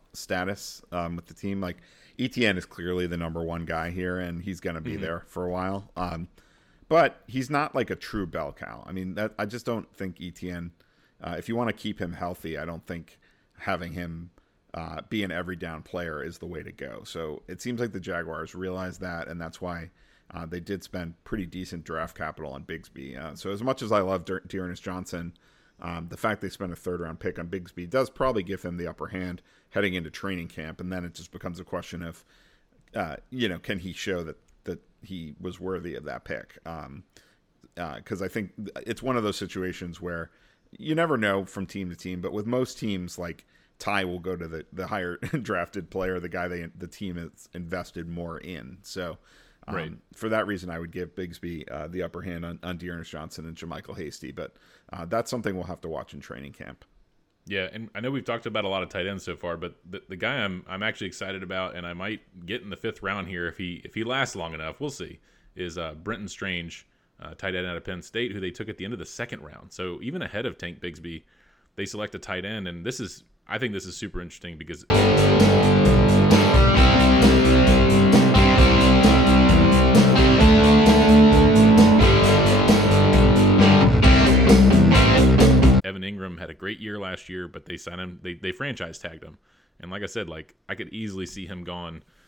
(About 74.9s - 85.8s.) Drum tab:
CC |----------------|----------------|----------------|----------------|
HH |x-x-x-x-x-x-x-x-|x-x-x-x-x-x-x-x-|x-x-x-x-x-x-x-x-|x-x-x-x-x-x-x-x-|
TB |----x-------x---|----x-------x---|----x-------x---|----x-------x---|
SD |----o-------o---|----o-------o---|----o-------o---|----o-------o---|
T1 |----------------|----------------|----------------|----------------|
T2 |----------------|----------------|----------------|----------------|
FT |----------------|----------------|----------------|----------------|
BD |--------o-----o-|o-------o-----o-|o-------o-----o-|o-------o-----o-|

CC |----------------|x---------------|
HH |x-x-x-x-x-x-----|--x-x-x-x-x-x-x-|
TB |----x-----------|----x-------x---|
SD |----o-------o---|----o-------o---|
T1 |-------------o--|----------------|
T2 |--------------o-|----------------|
FT |---------------o|----------------|
BD |--------o-------|o-------o-----o-|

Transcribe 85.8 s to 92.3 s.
Evan Engram had a great year last year, but they signed him they they franchise tagged him, and like I said, like I could easily see him gone